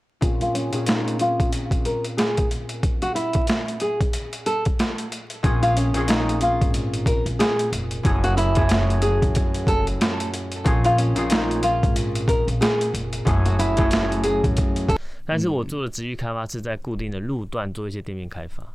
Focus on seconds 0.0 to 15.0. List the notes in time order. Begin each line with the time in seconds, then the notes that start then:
0.21 A#2 C4 C#4 F4 G#4, kick, closed hi-hat
0.41 F4, closed hi-hat
0.54 C#4, closed hi-hat
0.72 A#2 C4 C#4 F4 G#4, closed hi-hat
0.86 D#4, snare, closed hi-hat
1.08 closed hi-hat
1.19 F4, closed hi-hat
1.40 kick, closed hi-hat
1.52 closed hi-hat
1.71 kick, closed hi-hat
1.85 A#4, closed hi-hat
2.04 closed hi-hat
2.17 G#4, snare, closed hi-hat
2.37 kick, closed hi-hat
2.51 closed hi-hat
2.69 closed hi-hat
2.83 kick, closed hi-hat
3.02 F#4, closed hi-hat
3.15 E4, closed hi-hat
3.33 kick, closed hi-hat
3.47 snare, closed hi-hat
3.68 closed hi-hat
3.80 G#4, closed hi-hat
4.01 kick, closed hi-hat
4.13 closed hi-hat
4.33 closed hi-hat
4.46 A4, closed hi-hat
4.65 kick, closed hi-hat
4.79 snare, closed hi-hat
4.98 closed hi-hat
5.12 closed hi-hat
5.30 closed hi-hat
5.43 A#1 A#2 C4 C#4 F4 G#4, kick, closed hi-hat
5.63 F4, closed hi-hat
5.77 C#4, closed hi-hat
5.94 A#2 C4 C#4 F4 G#4, closed hi-hat
6.08 D#4, snare, closed hi-hat
6.29 closed hi-hat
6.41 F4, closed hi-hat
6.61 G#1, kick, closed hi-hat
6.74 closed hi-hat
6.94 closed hi-hat
7.06 A#4, kick, closed hi-hat
7.26 A#1, closed hi-hat
7.39 G#4, snare, closed hi-hat
7.59 closed hi-hat
7.72 F1, closed hi-hat
7.91 closed hi-hat
8.03 F#1 F#2 A3 C#4 E4 G#4, kick, closed hi-hat
8.24 F#4, closed hi-hat
8.37 E4, closed hi-hat
8.55 F#2 A3 C#4 E4 G#4, kick, closed hi-hat
8.69 snare, closed hi-hat
8.90 closed hi-hat
9.02 G#4, closed hi-hat
9.22 A1, kick, closed hi-hat
9.35 kick, closed hi-hat
9.54 closed hi-hat
9.67 F#1 A4, kick, closed hi-hat
9.87 closed hi-hat
10.01 snare, closed hi-hat
10.20 closed hi-hat
10.34 closed hi-hat
10.52 closed hi-hat
10.64 A#1 A#2 C4 C#4 F4 G#4, kick, closed hi-hat
10.84 F4, closed hi-hat
10.98 C#4, closed hi-hat
11.16 A#2 C4 C#4 F4 G#4, closed hi-hat
11.30 D#4, snare, closed hi-hat
11.51 closed hi-hat
11.63 F4, closed hi-hat
11.83 G#1, kick, closed hi-hat
11.96 closed hi-hat
12.15 closed hi-hat
12.28 A#4, kick, closed hi-hat
12.48 A#1, closed hi-hat
12.61 G#4, snare, closed hi-hat
12.81 closed hi-hat
12.94 F1, closed hi-hat
13.13 closed hi-hat
13.25 F#1 F#2 A3 C#4 E4 G#4, kick, closed hi-hat
13.46 F#4, closed hi-hat
13.59 E4, closed hi-hat
13.77 F#2 A3 C#4 E4 G#4, kick, closed hi-hat
13.91 snare, closed hi-hat
14.12 closed hi-hat
14.24 G#4, closed hi-hat
14.44 A1, kick, closed hi-hat
14.57 kick, closed hi-hat
14.76 closed hi-hat
14.89 F#1 A4, kick, closed hi-hat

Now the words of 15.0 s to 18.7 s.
但是我做的职域开发是在固定的路段做一些店面开发。